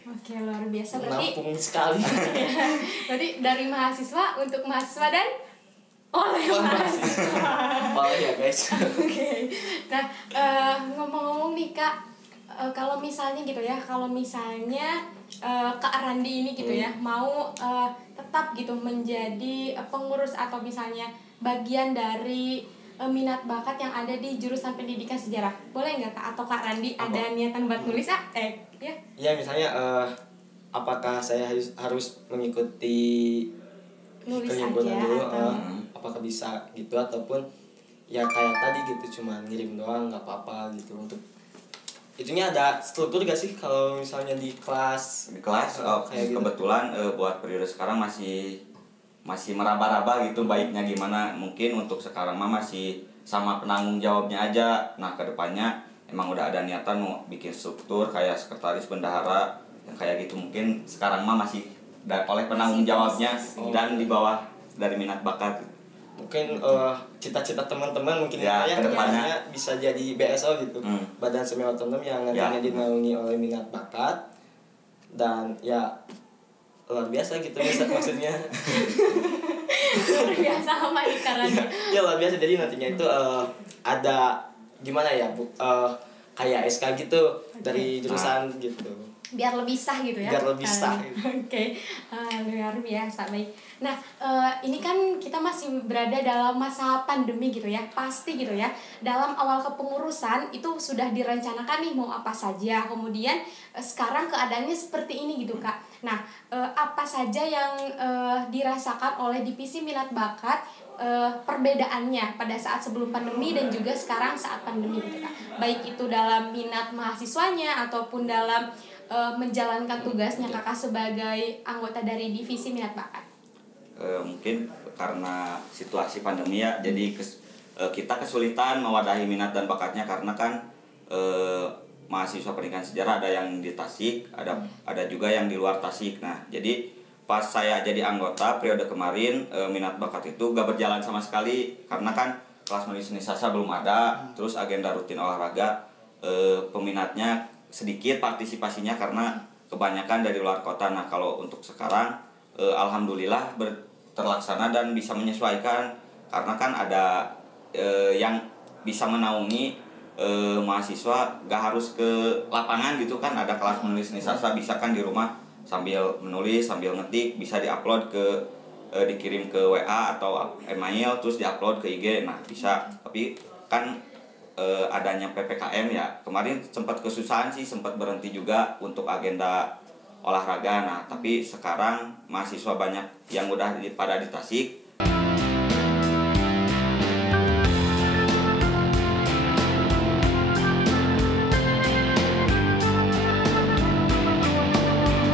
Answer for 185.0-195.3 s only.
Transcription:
<<
  \new Staff \with { instrumentName = "Tonewheel organ" } { \time 4/4 \key f \lydian \tempo 4 = 93 e'2. r8 g'8 | a'8. a'8. f'4 e'4. | f'8 g'8 a'4 c''4. g'8 | a'8. a'8. e'4 d'4. | }
  \new Staff \with { instrumentName = "Distorted electric guitar" } { \clef bass \time 4/4 \key f \lydian <f c' f'>8 <c g c'>8 <e b e'>4 <g d' g'>8 <c g c'>8 <g d' g'>4 | f,8 f8 c8 f8 a8 c'8 f8 c8 | f,8 f8 c8 f8 a8 c'8 f8 g,8 | g,8 g8 d8 g8 b8 d'8 g8 d8 | }
  \new Staff \with { instrumentName = "Overdriven electric guitar" } { \clef bass \time 4/4 \key f \lydian <f c' f'>8 <c g c'>8 <e b e'>4 <g d' g'>8 <c g c'>8 <g d' g'>4 | <f, c f>2~ <f, c f>8 <f, c f>8 <f, c f>4 | <f, c f>2~ <f, c f>8 <f, c f>8 <f, c f>8 <g, d g>8~ | <g, d g>2 <g, d g>8 <g, d g>4 <g, d g>8 | }
  \new Staff \with { instrumentName = "Picked electric bass" } { \clef bass \time 4/4 \key f \lydian f,8 c,8 e,4 g,8 c,8 g,4 | f,,8 f,,8 f,,8 f,,8 f,,8 d,8 f,,8 f,,8 | f,,8 f,,8 f,,4 f,,8 c,8 f,,8 g,,8 | g,,8 g,,8 g,,8 g,,8 g,,8 f,8 g,,8 g,,8 | }
  \new DrumStaff \with { instrumentName = "Drums" } \drummode { \time 4/4 <hh bd>8 hh8 <hh sn tamb>8 hh8 <hh bd>8 hh8 sn8 toml16 tomfh16 | <cymc bd>8 hh8 <hh sn tamb>8 <hh bd>8 <hh bd>8 hh8 <hh sn tamb>8 <hh bd>8 | <hh bd>8 hh8 <hh sn tamb>8 <hh bd>8 <hh bd>8 hh8 <hh sn tamb>8 <hh bd>8 | hh8 hh8 <hh sn tamb>8 <hh bd>8 <hh bd>8 hh8 <hh sn tamb>8 <hh bd>16 sn16 | }
>>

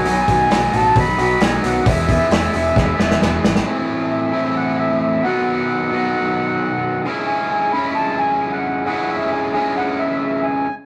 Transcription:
<<
  \new Staff \with { instrumentName = "Accordion" } { \time 4/4 \key cis \minor \tempo 4 = 133 gis''4. a''8 b''8 b''8 gis''8 fis''8 | e''2. r4 | r4 e''4 fis''8 e''8 e''8 fis''8~ | fis''2.~ fis''8 r8 |
gis''8 gis''8 b''8 a''8 gis''8. fis''8. fis''8 | e''8 gis''8 gis''8 fis''8 e''4 gis''8. r16 | }
  \new Staff \with { instrumentName = "Clean electric guitar" } { \time 4/4 \key cis \minor <fis b dis' fis'>8 <fis b dis' fis'>8 r8 <fis b dis' fis'>8 r8 <fis b dis' fis'>8 r8 <fis b dis' fis'>8 | r8 <e b dis' gis'>8 r8 <e b dis' gis'>8 r8 <e b dis' gis'>8 r8 <e b dis' gis'>8 | <a, e c' e' a'>4. <a, e c' e' a'>2 <b, fis b dis' fis'>8~ | <b, fis b dis' fis'>4 <b, fis b dis' fis'>2~ <b, fis b dis' fis'>8 <cis e gis cis' e'>8~ |
<cis e gis cis' e'>4 <cis e gis cis' e'>2~ <cis e gis cis' e'>8 <cis e gis cis' e'>8~ | <cis e gis cis' e'>4 <cis e gis cis' e'>2~ <cis e gis cis' e'>8 r8 | }
  \new Staff \with { instrumentName = "Overdriven electric guitar" } { \time 4/4 \key cis \minor <b, dis fis b dis'>8 <fis b dis'>8 <b, dis fis b dis'>8 <fis b dis'>4 <fis b dis'>8 <dis fis b dis'>4 | <e gis b e'>8 <gis b e'>8 <e gis b e'>8 <gis b e'>4 <gis b e'>8 <e gis b e'>4 | <a, e a c' e'>4. <a, e a c' e'>2 <b, dis fis b dis'>8~ | <b, dis fis b dis'>4 <b, dis fis b dis'>2~ <b, dis fis b dis'>8 <cis gis cis' e'>8~ |
<cis gis cis' e'>4 <cis gis cis' e'>2~ <cis gis cis' e'>8 <cis gis cis' e'>8~ | <cis gis cis' e'>4 <cis gis cis' e'>2~ <cis gis cis' e'>8 r8 | }
  \new Staff \with { instrumentName = "Picked electric bass" } { \clef bass \time 4/4 \key cis \minor b,,8 b,,8 b,,8 a,,8 b,,8 b,,8 b,,8 b,,8 | e,,4 e,,8 e,,8 e,,8 e,,8 e,,8 gis,,8 | r1 | r1 |
r1 | r1 | }
  \new DrumStaff \with { instrumentName = "Drums" } \drummode { \time 4/4 hho8 <hho bd>8 <hho sn>8 hho8 <hho bd>8 hho8 <hho sn>8 <hho sn>8 | <hho bd>8 <hho bd>8 <hho sn>8 hho8 <bd sn>8 sn16 sn16 sn8 sn16 sn16 | r4 r4 r4 r4 | r4 r4 r4 r4 |
r4 r4 r4 r4 | r4 r4 r4 r4 | }
>>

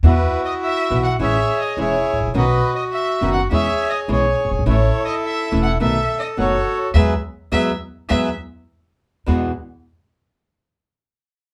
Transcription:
<<
  \new Staff \with { instrumentName = "Violin" } { \time 4/4 \key e \major \tempo 4 = 104 \tuplet 3/2 { b'4 dis''8 e''4 fis''8 e''4 dis''8 } cis''8. r16 | \tuplet 3/2 { b'4 dis''8 e''4 fis''8 e''4 dis''8 } cis''8. r16 | \tuplet 3/2 { cis''4 dis''8 e''4 fis''8 e''4 dis''8 } cis''8. r16 | e''8 r8 e''8 r8 e''8 r4. |
r1 | }
  \new Staff \with { instrumentName = "Bandoneon" } { \time 4/4 \key e \major << { \tuplet 3/2 { b'4 dis''8 e''4 fis''8 e''4 dis''8 } cis''8. r16 | \tuplet 3/2 { b'4 dis''8 e''4 fis''8 e''4 dis''8 } cis''8. r16 | \tuplet 3/2 { cis''4 dis''8 e''4 fis''8 e''4 dis''8 } cis''8. r16 | <gis' b' e''>8 r8 <gis' b' e''>8 r8 <gis' b' e''>8 r4. |
r1 | } \\ { <e' fis'>2 <gis' cis''>4 <e' gis'>4 | <fis' dis''>2 <gis' cis''>4 gis'4 | <e' a'>2 a'4 <fis' a'>4 | r1 |
r1 | } >> }
  \new Staff \with { instrumentName = "Nylon-string guitar" } { \time 4/4 \key e \major <b, e b e' fis'>8 r4 <b, e b e' fis'>8 <e gis cis' e'>8 r8 <e gis cis' e'>8 r8 | <b, dis cis' fis'>8 r4 <b, dis cis' fis'>8 <b, e gis cis' e'>8 r8 <b, e gis cis' e'>8 r8 | <e a cis' e'>8 r4 <e a cis' e'>8 <b, dis a b fis'>8 r8 <b, dis a b fis'>8 r8 | <fis gis b>8 r8 <fis gis b>8 r8 <fis gis b>8 r4. |
<e, b, e gis b fis'>8 r2. r8 | }
  \new Staff \with { instrumentName = "Upright bass" } { \clef bass \time 4/4 \key e \major e,16. r4 r32 b,,16. r32 a,,16. r8 r32 e,,16. r16 gis,,32 a,,32 ais,,32 | b,,16. r4 r32 fis,,16. r32 e,16. r8 r32 b,,16. r16 fis,,32 g,,32 gis,,32 | a,,16. r4 r32 e,,16. r32 b,,16. r8 r32 fis,,16. r8 r32 | e,16. r8 r32 e,16. r8 r32 e,16. r4. r32 |
e,8 r2. r8 | }
>>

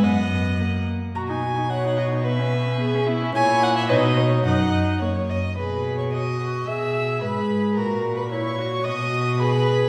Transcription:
<<
  \new Staff \with { instrumentName = "Violin" } { \time 2/4 \key b \major \tempo 4 = 109 fis''4. r8 | ais''16 gis''8. fis''8 dis''8 | e''4. r8 | gis''8 fis''16 e''16 dis''4 |
fis''4 r4 | b''8. cis'''16 dis'''4 | e'''4 b''4 | ais''8. b''16 cis'''4 |
dis'''4 b''4 | }
  \new Staff \with { instrumentName = "Violin" } { \time 2/4 \key b \major dis''4. r8 | r4 cis''4 | b'4 gis'8 e'8 | cis''4 b'8 cis''8 |
dis''4 cis''8 dis''8 | b'8. cis''16 dis''4 | e''4 b'4 | ais'8. b'16 cis''4 |
dis''4 b'4 | }
  \new Staff \with { instrumentName = "Viola" } { \time 2/4 \key b \major b4 ais8. r16 | fis'16 dis'16 fis'16 dis'16 fis'16 dis'16 fis'16 dis'16 | b16 cis'16 b16 cis'16 b16 cis'16 b16 cis'16 | e'4 dis'4 |
dis'4 ais8. r16 | gis'4 fis'8 fis'8 | gis'4 gis'4 | fis'4 e'8 fis'8 |
fis'4 gis'4 | }
  \new Staff \with { instrumentName = "Cello" } { \clef bass \time 2/4 \key b \major fis,4. r8 | b,2~ | b,2 | ais,4 b,4 |
fis,4 fis,8 r8 | b,2 | b,4 gis,4 | ais,2 |
b,2 | }
>>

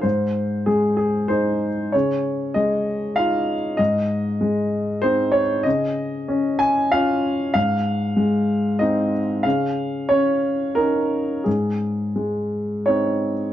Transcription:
\new Staff \with { instrumentName = "Grand piano" } { \time 3/4 \key des \major \tempo 4 = 95 << { c''4 aes'8 aes'8 c''4 | des''4 ees''4 f''4 | ees''2 c''8 des''8 | ees''4. aes''8 f''4 |
f''2 ees''8 r8 | f''4 des''4 bes'4 | aes'2 des''4 | } \\ { aes,4 aes4 <ees' aes'>4 | des4 aes4 <ees' f'>4 | aes,4 aes4 <c' ees'>4 | des4 des'4 <des' f'>4 |
aes,4 aes4 <c' ees'>4 | des4 des'4 <des' ees'>4 | aes,4 aes4 <c' ees'>4 | } >> }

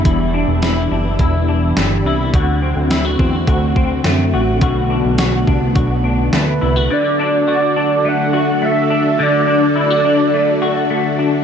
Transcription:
<<
  \new Staff \with { instrumentName = "Soft synth lead" } { \time 4/4 \key d \mixolydian \tempo 4 = 105 r1 | r1 | r2. b'4 | d''4 d''4 fis''4 e''4 |
d''4 d''2~ d''8 r8 | }
  \new Staff \with { instrumentName = "Clean electric guitar" } { \time 4/4 \key d \mixolydian <e, g d' e'>8 d'8 e'8 d'8 e'8 d'8 g8 e'8 | <d fis'>8 c'8 e'16 fis'16 c'8 fis'8 c'8 a8 fis'8 | <b, fis'>8 d'8 fis'8 d'8 fis'8 d'8 a8 e'16 fis'16 | d8 d'8 fis'8 d'8 a8 fis'8 a8 d'8 |
d8 d'8 e'16 fis'16 d'8 a8 fis'8 a8 d'8 | }
  \new Staff \with { instrumentName = "String machine" } { \time 4/4 \key d \mixolydian << { <b d' g'>1 | <c' fis'>1 | b1 | <fis' a'>1~ |
<fis' a'>1 | } \\ { e1 | <d a>1~ | <d a>1 | <d d'>1~ |
<d d'>1 | } >> }
  \new Staff \with { instrumentName = "Analog synth bass" } { \clef bass \time 4/4 \key d \mixolydian e,,8. e,,8. fis,,8 e,,4 g,,8 c,8 | d,8. d,8. e,8 d,4 fis,8 a,,8 | b,,8. b,,8. c,8 b,,4 d,8 c,8 | r1 |
r1 | }
  \new DrumStaff \with { instrumentName = "Drums" } \drummode { \time 4/4 <hh bd>4 <hh sn>4 <hh bd>4 <hh sn>4 | <hh bd>4 <hh sn>8 bd8 <hh bd>8 bd8 <hh sn>4 | <hh bd>4 <hh sn>8 bd8 <hh bd>4 <hh sn>4 | r4 r4 r4 r4 |
r4 r4 r4 r4 | }
>>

